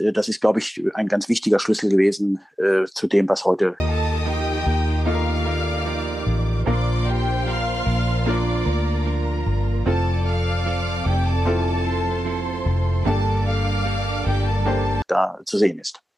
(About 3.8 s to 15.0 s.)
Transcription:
3.80 4.63 D#2 medium
3.80 4.62 D#3 medium
3.80 6.63 D#3 medium
3.80 4.98 A#3 medium
3.80 4.98 D#4 medium
3.80 6.63 D#4 medium
3.80 4.98 F4 medium
3.80 6.63 F4 medium
3.80 6.63 G4 medium
3.80 5.03 D#5 medium
3.80 5.03 D#6 medium
3.87 4.25 A#3 soft
3.87 4.26 D#4 medium
3.87 4.28 A4 medium
3.87 4.27 A5 medium
4.26 4.66 F3 medium
4.26 4.66 A#3 medium
4.26 4.66 D#4 medium
4.26 5.04 G4 medium
4.26 4.65 A#4 medium
4.26 5.03 G5 loud
4.66 6.22 D#2 loud
4.66 5.47 A#3 soft
4.66 5.46 D#4 medium
4.66 5.45 A#4 medium
5.05 6.58 A#3 medium
5.05 6.58 D#4 medium
5.05 6.59 F4 medium
5.05 5.13 A4 medium
5.05 6.63 D5 medium
5.05 6.23 F5 medium
5.05 6.63 D6 medium
5.05 6.23 F6 medium
5.14 6.62 A#4 medium
5.46 5.85 A#3 soft
5.46 5.86 D#4 soft
5.46 5.86 A#4 soft
5.85 6.66 F3 medium
5.85 6.66 A#3 medium
5.85 6.66 D#4 medium
5.85 6.67 A#4 medium
6.27 6.64 A1 medium
6.66 7.83 A#1 medium
6.66 7.06 A#2 medium
6.66 7.82 A#2 medium
6.66 7.06 D3 medium
6.66 7.06 F3 medium
6.66 8.18 A#3 medium
6.66 9.83 A#3 medium
6.66 7.06 A#3 medium
6.66 9.83 D4 medium
6.66 8.18 D4 medium
6.66 7.05 D4 medium
6.66 9.83 F4 medium
6.66 8.19 F4 medium
6.66 7.04 A#4 medium
6.66 8.19 A#4 medium
6.66 8.63 C5 medium
6.66 7.05 D5 medium
6.66 8.63 C6 medium
6.66 7.05 D6 medium
7.05 7.45 F3 soft
7.05 7.45 A#3 soft
7.05 7.46 D4 soft
7.05 7.47 G4 medium
7.05 7.46 A#4 medium
7.05 7.47 G5 loud
7.46 7.86 F3 medium
7.46 7.86 A#3 medium
7.46 7.85 D4 medium
7.46 7.84 A#4 medium
7.46 8.28 F5 loud
7.46 8.28 F6 medium
7.86 8.62 A#1 medium
7.86 8.67 F3 soft
7.86 8.66 A#3 medium
7.86 8.65 D4 medium
7.86 8.64 A#4 medium
8.26 9.78 A#3 medium
8.26 9.78 D4 medium
8.26 9.79 F4 medium
8.26 9.79 A#4 medium
8.26 9.07 D5 medium
8.26 9.07 D6 medium
8.66 9.42 D2 medium
8.66 9.04 F3 soft
8.66 9.05 A#3 soft
8.66 9.06 D4 soft
8.66 9.06 A#4 medium
8.66 9.84 A#4 medium
8.66 9.84 A#5 medium
9.05 9.86 F3 medium
9.05 9.86 A#3 medium
9.05 9.87 D4 medium
9.05 9.87 A#4 medium
9.46 9.84 G1 medium
9.86 11.02 F1 medium
9.86 13.03 F3 medium
9.86 10.26 F3 medium
9.86 13.03 C4 medium
9.86 11.38 C4 medium
9.86 10.26 C4 medium
9.86 10.27 E4 medium
9.86 11.39 F4 medium
9.86 15.02 A4 medium
9.86 11.39 A4 medium
9.86 10.24 A4 medium
9.86 10.25 A4 medium
9.86 11.82 D5 medium
9.86 10.24 A5 medium
9.86 11.82 D6 medium
10.26 10.65 C4 soft
10.26 10.66 A4 soft
10.26 11.07 F5 medium
10.26 11.07 F6 medium
10.65 11.06 F3 medium
10.65 11.06 C4 medium
10.65 11.04 A4 medium
11.05 12.62 F1 medium
11.05 11.86 C4 soft
11.05 11.85 E4 soft
11.05 11.26 G4 medium
11.05 11.85 A4 medium
11.05 11.26 G5 medium
11.28 12.67 A4 medium
11.28 12.67 A5 medium
11.45 12.98 C4 medium
11.45 12.98 E4 medium
11.45 12.99 F4 medium
11.45 12.99 A4 medium
11.85 12.25 C4 soft
11.85 12.25 E4 medium
11.85 12.26 A4 soft
11.85 13.04 C5 medium
11.85 13.04 C6 medium
12.25 13.05 F3 medium
12.25 13.06 C4 medium
12.25 13.06 E4 medium
12.25 13.06 A4 medium
12.66 13.03 F1 medium
13.05 14.22 G1 loud
13.05 13.46 G2 medium
13.05 14.22 G2 medium
13.05 13.46 D3 medium
13.05 13.46 G3 medium
13.05 15.02 G3 medium
13.05 14.58 A#3 medium
13.05 15.02 A#3 medium
13.05 13.45 A#3 medium
13.05 15.02 D4 medium
13.05 14.58 D4 medium
13.05 13.45 D4 medium
13.05 14.59 G4 medium
13.05 13.44 A4 medium
13.05 14.59 A4 medium
13.05 13.44 A4 medium
13.05 15.02 D5 medium
13.05 13.44 A5 loud
13.05 15.02 D6 medium
13.45 13.84 G3 soft
13.45 13.84 A#3 soft
13.45 13.85 D4 medium
13.45 13.86 A4 medium
13.45 14.23 F5 medium
13.45 14.23 F6 medium
13.85 14.26 G3 medium
13.85 14.25 A#3 medium
13.85 14.24 D4 medium
13.85 14.24 A4 medium
14.25 15.02 G1 loud
14.25 15.02 G3 soft
14.25 15.02 A#3 medium
14.25 15.02 D4 soft
14.25 14.46 G4 medium
14.25 15.02 A4 medium
14.25 14.44 G5 loud
14.46 15.02 A4 medium
14.46 15.02 A5 medium
14.66 15.02 A#3 medium
14.66 15.02 D4 medium
14.66 15.02 G4 medium
14.66 15.02 C5 medium

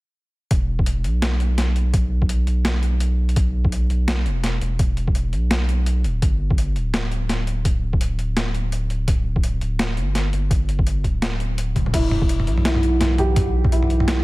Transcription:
0.51 1.06 E1 loud
0.51 kick loud
0.51 closed hi-hat medium
0.79 kick medium
0.86 closed hi-hat medium
1.04 2.46 B1 medium
1.04 closed hi-hat soft
1.22 snare loud
1.22 closed hi-hat medium
1.40 closed hi-hat soft
1.58 snare medium
1.58 closed hi-hat medium
1.76 closed hi-hat soft
1.94 kick loud
1.94 closed hi-hat medium
2.22 kick loud
2.29 closed hi-hat medium
2.47 3.89 B1 medium
2.47 closed hi-hat soft
2.65 snare loud
2.65 closed hi-hat medium
2.83 closed hi-hat soft
3.00 closed hi-hat medium
3.29 closed hi-hat soft
3.36 kick loud
3.36 closed hi-hat medium
3.65 kick loud
3.72 closed hi-hat medium
3.90 4.27 B1 medium
3.90 closed hi-hat soft
4.08 snare loud
4.08 closed hi-hat medium
4.26 4.61 E1 medium
4.26 closed hi-hat soft
4.44 snare medium
4.44 closed hi-hat medium
4.61 5.34 E1 medium
4.61 closed hi-hat soft
4.79 kick loud
4.79 closed hi-hat medium
4.97 closed hi-hat soft
5.08 kick loud
5.15 closed hi-hat medium
5.33 6.06 B1 medium
5.33 closed hi-hat soft
5.51 snare loud
5.51 closed hi-hat medium
5.69 closed hi-hat soft
5.86 closed hi-hat medium
6.04 6.21 D1 loud
6.04 closed hi-hat soft
6.22 6.77 G1 loud
6.22 kick loud
6.22 closed hi-hat medium
6.51 kick loud
6.58 closed hi-hat medium
6.76 8.18 D1 medium
6.76 closed hi-hat soft
6.94 snare loud
6.94 closed hi-hat medium
7.12 closed hi-hat soft
7.29 snare medium
7.29 closed hi-hat medium
7.47 closed hi-hat soft
7.65 kick loud
7.65 closed hi-hat medium
7.93 kick loud
8.01 closed hi-hat medium
8.19 9.61 D1 medium
8.19 closed hi-hat soft
8.37 snare loud
8.37 closed hi-hat medium
8.54 closed hi-hat soft
8.72 closed hi-hat medium
8.90 closed hi-hat soft
9.08 kick loud
9.08 closed hi-hat medium
9.36 kick medium
9.43 closed hi-hat medium
9.61 9.99 D1 medium
9.61 closed hi-hat soft
9.79 snare loud
9.79 closed hi-hat medium
9.97 10.32 G1 medium
9.97 closed hi-hat soft
10.15 snare medium
10.15 closed hi-hat medium
10.33 11.06 G1 medium
10.33 closed hi-hat soft
10.51 kick loud
10.51 closed hi-hat medium
10.69 closed hi-hat soft
10.79 kick loud
10.87 closed hi-hat medium
11.04 11.75 D1 medium
11.04 kick medium
11.04 closed hi-hat soft
11.22 snare loud
11.22 closed hi-hat medium
11.40 closed hi-hat soft
11.58 closed hi-hat medium
11.76 11.92 D1 loud
11.76 kick medium
11.76 closed hi-hat soft
11.76 high tom medium
11.86 mid tom medium
11.94 12.49 E1 loud
11.94 14.24 E4 medium
11.94 12.11 E4 medium
11.94 kick loud
11.94 closed hi-hat medium
11.94 mid tom medium
11.94 crash medium
12.06 14.24 F#5 medium
12.11 mid tom medium
12.22 kick loud
12.27 14.24 B4 medium
12.27 closed hi-hat medium
12.40 mid tom medium
12.47 13.89 B1 medium
12.47 closed hi-hat soft
12.58 mid tom medium
12.65 13.17 E4 medium
12.65 snare loud
12.65 closed hi-hat medium
12.75 mid tom medium
12.83 closed hi-hat soft
13.01 snare medium
13.01 closed hi-hat medium
13.01 mid tom medium
13.18 13.36 G4 medium
13.18 closed hi-hat soft
13.18 mid tom medium
13.36 14.24 G5 medium
13.36 kick loud
13.36 closed hi-hat medium
13.36 mid tom medium
13.65 kick loud
13.65 mid tom medium
13.72 13.89 E4 medium
13.72 closed hi-hat medium
13.83 mid tom medium
13.90 14.24 B1 medium
13.90 closed hi-hat soft
14.00 mid tom medium
14.08 snare loud
14.08 closed hi-hat medium

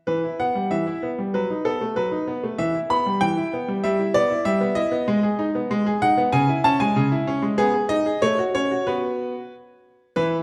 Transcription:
0.07 0.23 E3 medium
0.07 0.39 B4 medium
0.24 0.40 E4 soft
0.40 0.56 B3 medium
0.40 0.68 F#5 medium
0.55 0.72 G3 soft
0.71 0.86 E3 medium
0.71 1.09 E5 medium
0.87 1.03 E4 medium
1.03 1.19 B3 medium
1.19 1.34 G3 soft
1.34 1.49 F#3 medium
1.34 1.65 B4 medium
1.50 1.66 D#4 soft
1.65 1.82 B3 medium
1.65 1.97 A4 medium
1.81 1.98 A3 soft
1.96 2.12 F#3 medium
1.96 2.59 B4 medium
2.12 2.28 D#4 medium
2.27 2.44 B3 medium
2.43 2.59 A3 medium
2.58 2.74 E3 medium
2.58 2.77 E5 medium
2.75 2.91 E4 medium
2.90 3.07 B3 medium
2.90 3.21 B5 loud
3.06 3.23 G3 medium
3.21 3.37 E3 medium
3.21 3.84 G5 loud
3.37 3.54 E4 medium
3.53 3.70 B3 medium
3.68 3.83 G3 medium
3.84 3.99 G3 medium
3.84 4.12 E5 medium
3.99 4.16 E4 medium
4.14 4.31 B3 medium
4.14 4.43 D5 loud
4.30 4.46 E4 medium
4.45 4.61 G3 medium
4.45 4.77 E5 loud
4.61 4.77 B3 medium
4.75 4.93 E4 medium
4.75 5.50 D#5 loud
4.92 5.08 B3 medium
5.08 5.23 G#3 medium
5.23 5.40 G#4 medium
5.39 5.55 D#4 medium
5.55 5.71 B3 medium
5.71 5.85 G#3 medium
5.87 6.02 G#4 medium
6.02 6.18 D#4 medium
6.02 6.20 F#5 loud
6.18 6.33 B3 medium
6.32 6.48 C#3 medium
6.32 6.60 G#5 loud
6.49 6.65 E4 medium
6.64 6.81 C#4 medium
6.64 6.80 A5 loud
6.80 6.97 G#3 medium
6.80 7.08 G#5 loud
6.96 7.11 C#3 medium
7.12 7.28 E4 medium
7.27 7.44 C#4 medium
7.42 7.58 G#3 medium
7.58 7.74 B3 medium
7.58 7.72 G#4 loud
7.74 7.91 G#4 medium
7.89 8.07 D#4 medium
7.89 8.22 D#5 loud
8.06 8.22 G#4 medium
8.22 8.38 A3 medium
8.22 8.41 C#5 loud
8.39 8.55 F#4 medium
8.55 8.72 C#4 medium
8.55 8.87 C#5 loud
8.71 8.86 F#4 medium
8.87 9.33 B3 medium
8.87 9.39 F#4 medium
8.87 9.52 B4 medium
10.16 10.43 E3 medium
10.16 10.43 E4 medium
10.16 10.35 B4 loud

